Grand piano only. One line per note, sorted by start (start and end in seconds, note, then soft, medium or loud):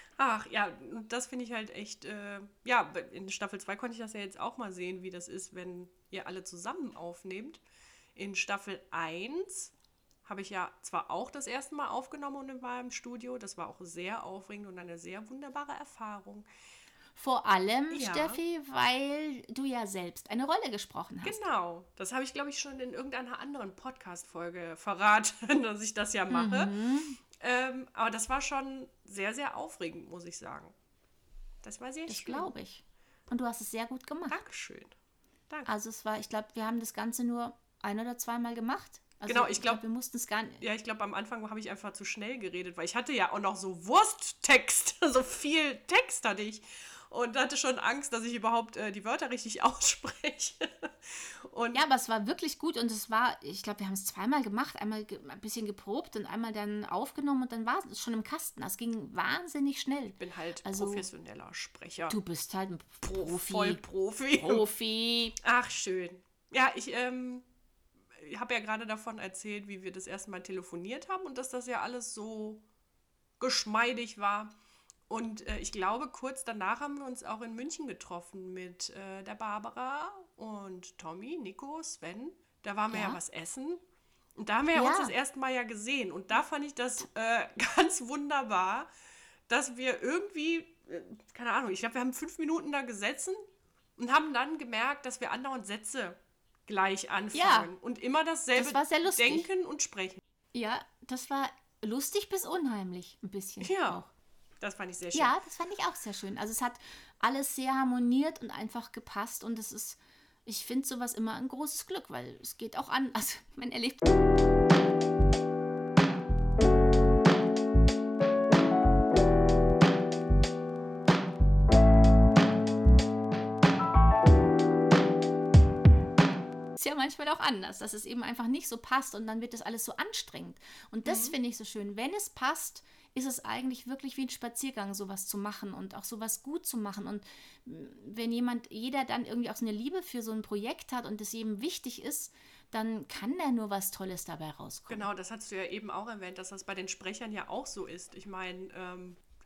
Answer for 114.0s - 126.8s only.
114.02 116.55 E3 medium
114.02 116.56 B3 medium
114.02 116.56 D4 medium
114.06 116.57 F#4 medium
114.06 116.58 G4 medium
116.58 118.47 A3 medium
116.58 118.48 C#4 medium
116.64 118.50 F#4 medium
118.20 118.50 C#5 medium
118.50 119.15 A3 medium
118.50 119.15 C#4 medium
118.50 119.16 E4 medium
118.50 118.68 E5 medium
118.71 118.81 F#5 medium
118.83 119.13 F#5 medium
119.11 121.65 E3 medium
119.11 121.65 B3 medium
119.11 121.66 F#4 medium
119.16 121.67 G4 medium
119.16 121.68 D5 medium
121.68 124.21 A2 medium
121.68 124.22 A3 medium
121.68 124.23 C#4 medium
121.73 124.23 E4 medium
121.73 123.60 E5 medium
123.79 123.94 B5 medium
123.79 123.93 E6 medium
123.94 124.11 G5 medium
123.94 124.11 C#6 medium
124.11 124.42 E5 medium
124.11 124.42 A5 medium
124.23 126.76 E3 medium
124.23 126.77 B3 medium
124.23 126.77 D4 medium
124.27 126.77 F#4 medium
124.27 126.77 G4 medium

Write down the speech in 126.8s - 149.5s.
es ja manchmal auch anders, dass es eben einfach nicht so passt und dann wird das alles so anstrengend. Und das mhm. finde ich so schön. Wenn es passt, ist es eigentlich wirklich wie ein Spaziergang, sowas zu machen und auch sowas gut zu machen. Und wenn jemand, jeder dann irgendwie auch so eine Liebe für so ein Projekt hat und es jedem wichtig ist, dann kann da nur was Tolles dabei rauskommen. Genau, das hast du ja eben auch erwähnt, dass das bei den Sprechern ja auch so ist. Ich meine, ähm, äh,